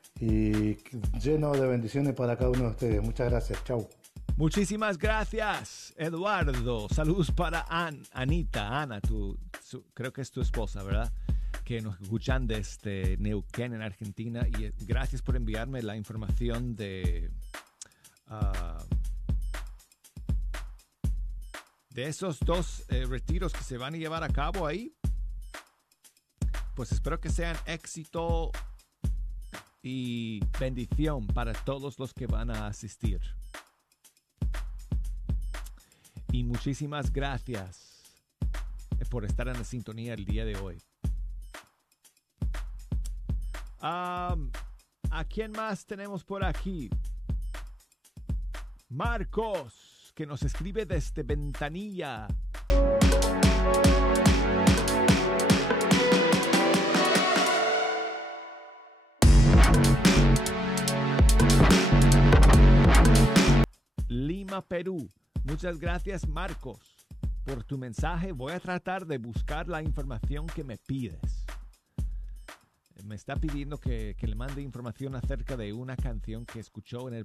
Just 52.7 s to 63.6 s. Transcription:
Already playing: supersaw synth F#2 F#3 A3 C#4, violin section C#4 C#5, ambient pad E4 F#4 A4, riser
52.93 ambient pad B4 A5
53.01 kick, snare, closed hi-hat
53.12 ambient pad E5, cross-stick, closed hi-hat
53.22 violin section A3 A4, open hi-hat
53.43 kick, snare, closed hi-hat
53.64 violin section C#4 C#5
53.74 closed hi-hat
53.84 kick, snare, closed hi-hat
54.15 closed hi-hat
54.26 kick, snare, closed hi-hat
54.67 kick, snare, closed hi-hat
54.77 cross-stick, closed hi-hat
54.88 open hi-hat
55.08 kick, cross-stick, snare, closed hi-hat
55.40 closed hi-hat
55.50 kick, snare, closed hi-hat
55.70 cross-stick
55.81 closed hi-hat
55.91 supersaw synth E2 E3 G3 B3, violin section B3 B4, ambient pad E4, kick, snare, closed hi-hat
56.12 snare
56.32 ambient pad A4, kick, snare, closed hi-hat
56.43 closed hi-hat
56.53 violin section G3 G4, snare, open hi-hat
56.65 ambient pad B5
56.74 ambient pad D5, kick, snare, closed hi-hat
56.95 violin section F#4, snare
57.05 closed hi-hat
57.15 kick, snare, closed hi-hat
57.36 snare
57.46 closed hi-hat
59.22 wobble bass F#1, supersaw synth C#3 F#3 A3, kick, closed hi-hat, crash, impact
59.53 wobble bass A1, kick
59.64 closed hi-hat
59.74 wobble bass F#1, cross-stick, closed hi-hat
59.84 open hi-hat
60.05 snare, closed hi-hat
60.15 wobble bass F#1
60.36 closed hi-hat
60.46 closed hi-hat
60.77 closed hi-hat
60.88 closed hi-hat
61.19 kick
61.29 closed hi-hat
61.40 wobble bass F#1, cross-stick, closed hi-hat
61.50 open hi-hat
61.60 wobble bass G1
61.70 cross-stick, snare, closed hi-hat
61.91 wobble bass F#1
62.02 closed hi-hat
62.12 closed hi-hat
62.33 wobble bass F#1, kick, cross-stick
62.43 closed hi-hat
62.53 wobble bass F#1, kick, closed hi-hat
62.84 wobble bass A1, kick
62.95 closed hi-hat
63.05 wobble bass F#1, cross-stick, closed hi-hat
63.15 open hi-hat
63.36 snare, closed hi-hat
63.46 wobble bass F#1

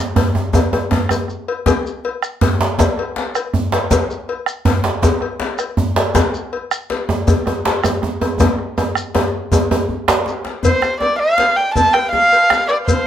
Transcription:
0.16 bombo rim, cowbell, djembe slap, djembe bass
0.35 djembe slap, djembe tone
0.53 bombo low, cowbell, djembe tone, djembe bass, shekere
0.72 cowbell, djembe slap, djembe tone
0.91 djembe slap, djembe bass
1.09 bombo rim, cowbell, djembe tone, shekere
1.28 bombo rim, shekere
1.48 cowbell
1.66 bombo low, cowbell, djembe slap, djembe tone, djembe bass, shekere
1.86 shekere
2.04 cowbell, djembe slap
2.23 bombo rim, shekere
2.41 cowbell, djembe slap, djembe bass
2.61 djembe slap
2.78 bombo low, cowbell, djembe slap, djembe tone, djembe bass, shekere
2.98 bombo rim, cowbell
3.16 djembe slap
3.35 bombo rim, cowbell, shekere
3.53 bombo rim, djembe bass
3.72 cowbell, djembe slap
3.91 bombo low, cowbell, djembe slap, djembe tone, djembe bass, shekere
4.11 shekere
4.28 cowbell, djembe slap
4.46 bombo rim, shekere
4.65 cowbell, djembe slap, djembe bass
4.84 bombo rim, djembe slap
5.02 bombo low, cowbell, djembe slap, djembe tone, djembe bass, shekere
5.21 bombo rim, cowbell
5.40 djembe slap
5.58 bombo rim, cowbell, shekere
5.77 bombo rim, djembe bass
5.96 cowbell, djembe slap
6.15 bombo low, cowbell, djembe slap, djembe tone, djembe bass, shekere
6.34 shekere
6.53 cowbell, djembe slap
6.71 bombo rim, shekere
6.90 cowbell, djembe slap
7.09 bombo rim, djembe tone
7.27 bombo low, cowbell, djembe tone, djembe bass, shekere
7.46 bombo rim, cowbell, djembe tone
7.65 djembe slap
7.84 bombo rim, cowbell, djembe tone, shekere
8.02 bombo rim, djembe tone
8.21 cowbell, djembe tone
8.40 bombo low, cowbell, djembe slap, djembe tone, djembe bass, shekere
8.58 bombo rim
8.78 cowbell, djembe tone, shekere
8.95 bombo rim, shekere
9.15 cowbell, djembe slap, djembe tone
9.52 bombo low, cowbell, djembe tone, djembe bass, shekere
9.71 cowbell, djembe tone
9.89 djembe bass
10.08 bombo rim, cowbell, djembe slap, djembe bass, shekere
10.26 djembe slap, shekere
10.45 bombo rim, djembe slap
10.63 erhu C5, bombo low, cowbell, djembe bass, shekere
10.82 bombo rim, djembe slap, shekere
11.01 erhu D5, bombo rim, cowbell, djembe slap, djembe tone
11.19 erhu F5
11.38 cowbell, djembe slap, shekere
11.56 erhu G5, djembe slap
11.75 erhu A5, bombo low, cowbell, djembe bass, shekere
11.93 erhu G5, bombo rim, cowbell, djembe slap
12.12 erhu F5, bombo rim, djembe slap, djembe tone
12.32 cowbell, djembe slap, shekere
12.50 bombo rim, djembe slap, shekere
12.68 erhu D5, bombo rim, cowbell
12.87 erhu C5, bombo low, cowbell, djembe bass, shekere

